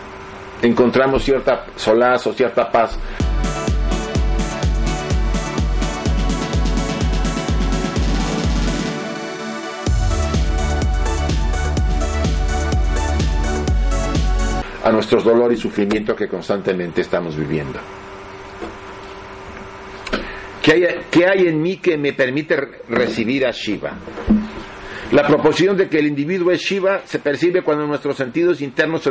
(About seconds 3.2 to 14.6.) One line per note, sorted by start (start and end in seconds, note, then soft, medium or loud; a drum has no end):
3.20 6.02 D2 medium
3.20 3.52 D3 medium
3.20 6.02 D3 medium
3.20 3.53 F#3 medium
3.20 3.40 A3 medium
3.20 3.53 A3 medium
3.20 3.40 E4 medium
3.20 6.02 E4 medium
3.20 3.53 E4 medium
3.20 3.40 F#4 medium
3.20 7.92 F#4 medium
3.20 3.40 D5 medium
3.20 3.40 F#5 medium
3.20 snare medium
3.20 closed hi-hat medium
3.20 riser medium
3.44 3.54 A3 medium
3.44 3.54 E4 medium
3.44 3.54 F#4 medium
3.44 3.54 D5 medium
3.44 3.54 E5 medium
3.44 snare medium
3.44 open hi-hat loud
3.55 3.68 D3 medium
3.55 3.68 F#3 medium
3.55 3.66 A3 medium
3.55 3.68 A3 medium
3.55 3.66 E4 medium
3.55 3.68 E4 medium
3.55 3.66 F#4 medium
3.55 3.66 D5 medium
3.55 3.66 E5 medium
3.55 open hi-hat medium
3.67 3.88 E4 medium
3.67 3.88 F#4 medium
3.67 kick loud
3.67 snare medium
3.67 closed hi-hat medium
3.91 4.13 D3 medium
3.91 4.13 F#3 medium
3.91 4.12 A3 medium
3.91 4.13 A3 medium
3.91 4.12 E4 medium
3.91 4.12 F#4 medium
3.91 4.14 F#4 medium
3.91 4.12 D5 medium
3.91 4.12 F#5 medium
3.91 snare medium
3.91 open hi-hat loud
4.03 closed hi-hat soft
4.14 4.48 D3 medium
4.14 4.48 F#3 medium
4.14 4.35 A3 medium
4.14 4.48 A3 medium
4.14 4.35 E4 medium
4.14 4.48 E4 medium
4.14 4.35 F#4 medium
4.14 4.35 D5 medium
4.14 4.35 F#5 medium
4.14 kick loud
4.14 snare medium
4.14 closed hi-hat medium
4.39 4.49 A3 medium
4.39 4.49 E4 medium
4.39 4.49 F#4 medium
4.39 4.49 D5 medium
4.39 4.49 E5 medium
4.39 snare medium
4.39 open hi-hat loud
4.50 4.63 D3 medium
4.50 4.63 F#3 medium
4.50 4.61 A3 medium
4.50 4.63 A3 medium
4.50 4.61 E4 medium
4.50 4.64 E4 medium
4.50 4.61 F#4 medium
4.50 4.61 D5 medium
4.50 4.61 E5 medium
4.50 closed hi-hat medium
4.63 4.84 A3 medium
4.63 4.84 F#4 medium
4.63 4.84 F#5 medium
4.63 kick loud
4.63 snare medium
4.63 closed hi-hat medium
4.75 closed hi-hat soft
4.86 5.08 D3 medium
4.86 5.08 F#3 medium
4.86 5.08 A3 medium
4.86 5.09 A3 medium
4.86 5.08 E4 medium
4.86 5.08 F#4 medium
4.86 5.09 F#4 medium
4.86 5.08 D5 medium
4.86 5.08 F#5 medium
4.86 snare medium
4.86 open hi-hat loud
4.99 closed hi-hat medium
5.10 5.43 D3 medium
5.10 5.43 F#3 medium
5.10 5.31 A3 medium
5.10 5.43 A3 medium
5.10 5.31 E4 medium
5.10 5.44 E4 medium
5.10 5.31 F#4 medium
5.10 5.31 D5 medium
5.10 5.31 F#5 medium
5.10 kick loud
5.10 snare medium
5.10 closed hi-hat medium
5.34 5.44 A3 medium
5.34 5.44 E4 medium
5.34 5.44 F#4 medium
5.34 5.44 D5 medium
5.34 5.44 E5 medium
5.34 snare medium
5.34 open hi-hat loud
5.45 5.58 D3 medium
5.45 5.58 F#3 medium
5.45 5.59 A3 medium
5.45 5.56 A3 medium
5.45 5.56 E4 medium
5.45 5.59 E4 medium
5.45 5.56 F#4 medium
5.45 5.56 D5 medium
5.45 5.56 E5 medium
5.45 closed hi-hat medium
5.58 5.79 A3 medium
5.58 5.79 F#4 medium
5.58 5.79 D5 medium
5.58 5.79 F#5 medium
5.58 kick loud
5.58 snare medium
5.58 closed hi-hat medium
5.81 6.03 D3 medium
5.81 6.04 F#3 medium
5.81 6.03 A3 medium
5.81 6.04 A3 medium
5.81 6.03 E4 medium
5.81 6.03 F#4 medium
5.81 6.04 F#4 medium
5.81 6.03 D5 medium
5.81 6.03 F#5 medium
5.81 snare medium
5.81 open hi-hat loud
5.94 closed hi-hat soft
6.05 7.94 F#2 medium
6.05 6.38 C#3 medium
6.05 7.94 C#3 medium
6.05 6.38 F#3 medium
6.05 6.26 A3 medium
6.05 7.94 A3 medium
6.05 6.39 A3 medium
6.05 6.26 E4 medium
6.05 6.39 E4 medium
6.05 6.26 F#4 medium
6.05 6.26 C#5 medium
6.05 6.26 F#5 medium
6.05 kick loud
6.05 snare medium
6.05 closed hi-hat medium
6.18 snare medium
6.29 6.40 A3 medium
6.29 6.40 E4 medium
6.29 6.40 F#4 medium
6.29 6.40 C#5 medium
6.29 6.40 E5 medium
6.29 snare medium
6.29 open hi-hat loud
6.41 6.51 C#3 medium
6.41 6.51 F#3 medium
6.41 6.51 A3 medium
6.41 6.51 E4 medium
6.41 6.52 E4 medium
6.41 6.51 F#4 medium
6.41 6.51 C#5 medium
6.41 6.51 E5 medium
6.41 snare medium
6.41 closed hi-hat medium
6.52 6.86 C#3 medium
6.52 6.86 F#3 medium
6.52 6.73 A3 medium
6.52 6.86 A3 medium
6.52 6.73 E4 medium
6.52 6.86 E4 medium
6.52 6.73 F#4 medium
6.52 6.73 C#5 medium
6.52 kick loud
6.52 snare loud
6.52 closed hi-hat medium
6.65 snare medium
6.65 closed hi-hat soft
6.77 6.87 A3 medium
6.77 6.87 E4 medium
6.77 6.87 F#4 medium
6.77 6.87 C#5 medium
6.77 6.87 E5 medium
6.77 snare medium
6.77 open hi-hat loud
6.88 6.99 C#3 medium
6.88 6.99 F#3 medium
6.88 6.99 A3 medium
6.88 6.99 E4 medium
6.88 6.99 E4 loud
6.88 6.99 F#4 medium
6.88 6.99 C#5 medium
6.88 6.99 E5 loud
6.88 snare medium
6.88 closed hi-hat medium
7.00 7.33 C#3 medium
7.00 7.34 F#3 medium
7.00 7.21 A3 medium
7.00 7.34 A3 medium
7.00 7.21 E4 medium
7.00 7.34 E4 medium
7.00 7.21 F#4 medium
7.00 7.21 C#5 medium
7.00 7.21 F#5 medium
7.00 kick loud
7.00 snare loud
7.00 closed hi-hat medium
7.13 snare medium
7.25 7.35 A3 medium
7.25 7.35 E4 medium
7.25 7.35 F#4 medium
7.25 7.35 C#5 medium
7.25 7.35 E5 medium
7.25 snare loud
7.25 open hi-hat loud
7.36 7.46 C#3 medium
7.36 7.46 F#3 medium
7.36 7.47 A3 medium
7.36 7.47 E4 medium
7.36 7.47 F#4 medium
7.36 7.47 C#5 medium
7.36 7.47 E5 medium
7.36 snare medium
7.36 open hi-hat medium
7.48 7.81 C#3 medium
7.48 7.81 F#3 medium
7.48 7.69 A3 medium
7.48 7.81 A3 medium
7.48 7.69 E4 medium
7.48 7.82 E4 medium
7.48 7.69 F#4 medium
7.48 7.69 F#5 medium
7.48 kick loud
7.48 snare loud
7.48 closed hi-hat medium
7.60 snare medium
7.72 7.82 A3 medium
7.72 7.82 E4 medium
7.72 7.82 F#4 medium
7.72 7.82 C#5 medium
7.72 7.82 E5 medium
7.72 snare loud
7.72 open hi-hat medium
7.83 7.94 C#3 medium
7.83 7.94 F#3 medium
7.83 7.94 A3 medium
7.83 7.94 E4 medium
7.83 7.94 F#4 medium
7.83 7.94 C#5 medium
7.83 7.94 E5 loud
7.83 snare medium
7.83 closed hi-hat medium
7.95 8.90 G2 medium
7.95 8.18 D3 medium
7.95 8.90 D3 medium
7.95 8.18 F#3 medium
7.95 8.16 A3 medium
7.95 8.18 A3 medium
7.95 8.90 B3 medium
7.95 8.16 E4 medium
7.95 8.18 E4 medium
7.95 8.16 F#4 medium
7.95 8.90 G4 medium
7.95 8.16 D5 medium
7.95 8.16 F#5 medium
7.95 kick loud
7.95 snare loud
7.95 closed hi-hat medium
8.02 snare medium
8.08 snare medium
8.14 snare medium
8.19 8.41 D3 medium
8.19 8.42 F#3 medium
8.19 8.40 A3 medium
8.19 8.42 A3 medium
8.19 8.40 E4 medium
8.19 8.42 E4 medium
8.19 8.40 F#4 medium
8.19 8.40 D5 medium
8.19 8.40 F#5 medium
8.19 snare loud
8.19 open hi-hat loud
8.26 snare medium
8.32 snare medium
8.32 closed hi-hat medium
8.38 snare medium
8.43 8.65 D3 medium
8.43 8.66 F#3 medium
8.43 8.64 A3 medium
8.43 8.66 A3 medium
8.43 8.64 E4 medium
8.43 8.66 E4 medium
8.43 8.64 F#4 medium
8.43 kick loud
8.43 snare loud
8.43 closed hi-hat medium
8.50 snare medium
8.55 snare medium
8.55 closed hi-hat soft
8.61 snare loud
8.67 8.89 D3 medium
8.67 8.89 F#3 medium
8.67 8.88 A3 medium
8.67 8.90 A3 medium
8.67 8.88 E4 medium
8.67 8.90 E4 loud
8.67 8.88 F#4 medium
8.67 8.88 D5 medium
8.67 8.88 F#5 medium
8.67 snare loud
8.67 open hi-hat loud
8.73 snare medium
8.79 snare loud
8.79 closed hi-hat medium
8.85 snare medium
8.91 9.12 A3 medium
8.91 9.12 E4 medium
8.91 9.12 F#4 medium
8.91 9.12 D5 medium
8.91 9.12 F#5 medium
9.15 9.35 A3 medium
9.15 9.35 E4 medium
9.15 9.35 F#4 medium
9.15 9.35 D5 medium
9.15 9.35 F#5 medium
9.39 9.59 A3 medium
9.39 9.59 E4 medium
9.39 9.59 F#4 medium
9.39 9.59 D5 medium
9.39 9.59 F#5 medium
9.63 9.83 A3 medium
9.63 9.83 E4 medium
9.63 9.83 F#4 medium
9.63 9.83 D5 medium
9.63 9.83 F#5 medium
9.86 10.08 D2 loud
9.86 13.64 D3 medium
9.86 14.62 A3 medium
9.86 10.07 A3 medium
9.86 11.75 E4 medium
9.86 14.62 F#4 loud
9.86 10.07 F#5 medium
9.86 kick loud
9.86 closed hi-hat medium
9.86 crash loud
9.86 sub drop medium
10.10 10.20 D2 loud
10.10 10.21 A3 medium
10.10 10.21 E4 medium
10.10 10.21 F#4 medium
10.10 10.21 D5 medium
10.10 10.21 E5 medium
10.10 open hi-hat loud
10.22 10.32 D2 loud
10.22 10.32 A3 medium
10.22 10.32 E4 medium
10.22 10.32 F#4 medium
10.22 10.32 D5 medium
10.22 10.32 E5 medium
10.22 10.32 E5 loud
10.22 closed hi-hat medium
10.34 10.56 D2 loud
10.34 10.55 A3 medium
10.34 10.55 E4 medium
10.34 10.55 F#4 medium
10.34 10.55 D5 medium
10.34 10.55 F#5 medium
10.34 kick loud
10.34 snare loud
10.34 closed hi-hat medium
10.46 closed hi-hat soft
10.58 10.79 D2 loud
10.58 10.79 A3 medium
10.58 10.79 E4 medium
10.58 10.79 F#4 medium
10.58 10.79 D5 medium
10.58 10.79 F#5 loud
10.58 open hi-hat medium
10.70 closed hi-hat medium
10.82 11.03 A3 medium
10.82 11.03 E4 medium
10.82 11.03 F#4 medium
10.82 11.03 D5 medium
10.82 11.03 F#5 loud
10.82 kick loud
10.82 closed hi-hat medium
10.94 closed hi-hat soft
11.06 11.15 D2 loud
11.06 11.16 A3 loud
11.06 11.16 E4 medium
11.06 11.16 F#4 medium
11.06 11.16 D5 medium
11.06 11.16 A5 loud
11.06 cross-stick medium
11.06 open hi-hat loud
11.17 11.27 D2 loud
11.17 11.27 A3 medium
11.17 11.27 E4 medium
11.17 11.27 F#4 medium
11.17 11.27 D5 medium
11.17 11.27 F#5 medium
11.17 closed hi-hat medium
11.29 11.50 A3 medium
11.29 11.50 E4 medium
11.29 11.50 F#4 medium
11.29 11.50 A5 medium
11.29 kick loud
11.29 snare loud
11.29 closed hi-hat medium
11.41 closed hi-hat soft
11.53 11.75 D2 loud
11.53 11.68 A3 medium
11.53 11.68 E4 medium
11.53 11.68 F#4 medium
11.53 11.68 D5 medium
11.53 11.68 F#5 medium
11.53 cross-stick medium
11.53 open hi-hat medium
11.65 cross-stick medium
11.65 closed hi-hat medium
11.77 11.97 A3 medium
11.77 13.66 D4 medium
11.77 11.97 E4 medium
11.77 11.97 F#4 medium
11.77 11.97 D5 medium
11.77 11.97 F#5 medium
11.77 kick loud
11.77 closed hi-hat medium
11.89 snare soft
12.01 12.10 D2 loud
12.01 12.11 A3 medium
12.01 12.11 E4 medium
12.01 12.11 F#4 medium
12.01 12.11 D5 medium
12.01 12.11 E5 medium
12.01 open hi-hat loud
12.13 12.22 D2 loud
12.13 12.23 A3 medium
12.13 12.23 E4 medium
12.13 12.23 F#4 medium
12.13 12.23 D5 medium
12.13 12.23 E5 loud
12.13 closed hi-hat medium
12.24 12.46 A3 medium
12.24 12.46 E4 medium
12.24 12.46 F#5 medium
12.24 kick loud
12.24 snare loud
12.24 closed hi-hat medium
12.36 closed hi-hat soft
12.48 12.70 D2 loud
12.48 12.69 A3 medium
12.48 12.69 E4 medium
12.48 12.69 F#4 medium
12.48 12.69 D5 medium
12.48 12.69 F#5 loud
12.48 12.70 F#5 loud
12.48 open hi-hat loud
12.60 closed hi-hat medium
12.72 12.93 A3 loud
12.72 12.93 E4 medium
12.72 12.93 F#4 medium
12.72 12.93 D5 medium
12.72 12.93 F#5 loud
12.72 kick loud
12.72 closed hi-hat medium
12.84 closed hi-hat soft
12.96 13.06 D2 loud
12.96 13.06 A3 loud
12.96 13.06 E4 medium
12.96 13.06 F#4 medium
12.96 13.06 D5 medium
12.96 13.06 A5 loud
12.96 cross-stick medium
12.96 open hi-hat loud
13.08 13.18 D2 loud
13.08 13.17 A3 medium
13.08 13.17 E4 medium
13.08 13.17 F#4 medium
13.08 13.17 D5 medium
13.08 13.17 F#5 medium
13.08 closed hi-hat medium
13.20 13.41 D2 medium
13.20 13.40 A3 medium
13.20 13.40 E4 medium
13.20 13.40 F#4 medium
13.20 13.40 A5 medium
13.20 kick loud
13.20 snare loud
13.20 closed hi-hat medium
13.32 closed hi-hat soft
13.44 13.65 D2 loud
13.44 13.58 A3 medium
13.44 13.58 E4 medium
13.44 13.58 F#4 medium
13.44 13.58 D5 medium
13.44 13.58 F#5 medium
13.44 cross-stick medium
13.44 open hi-hat medium
13.56 cross-stick medium
13.56 closed hi-hat medium
13.67 13.89 F#1 loud
13.67 13.88 A3 medium
13.67 14.62 C#4 medium
13.67 13.88 C#4 medium
13.67 13.88 F#4 medium
13.67 13.88 C#5 medium
13.67 13.88 F#5 medium
13.67 kick loud
13.67 closed hi-hat medium
13.91 14.01 F#1 loud
13.91 14.01 A3 medium
13.91 14.01 C#4 medium
13.91 14.01 F#4 medium
13.91 14.01 C#5 medium
13.91 14.01 E5 medium
13.91 14.02 E5 medium
13.91 open hi-hat loud
14.03 14.13 F#1 loud
14.03 14.13 A3 medium
14.03 14.13 C#4 medium
14.03 14.13 F#4 medium
14.03 14.13 C#5 medium
14.03 14.13 E5 medium
14.03 14.13 E5 loud
14.03 closed hi-hat medium
14.15 14.36 A3 medium
14.15 14.36 C#4 medium
14.15 14.36 F#4 medium
14.15 14.36 C#5 medium
14.15 14.36 F#5 medium
14.15 kick loud
14.15 snare loud
14.15 closed hi-hat medium
14.27 closed hi-hat soft
14.39 14.60 F#1 loud
14.39 14.60 A3 medium
14.39 14.60 C#4 medium
14.39 14.60 F#4 medium
14.39 14.60 C#5 medium
14.39 14.60 F#5 loud
14.39 open hi-hat loud
14.51 closed hi-hat medium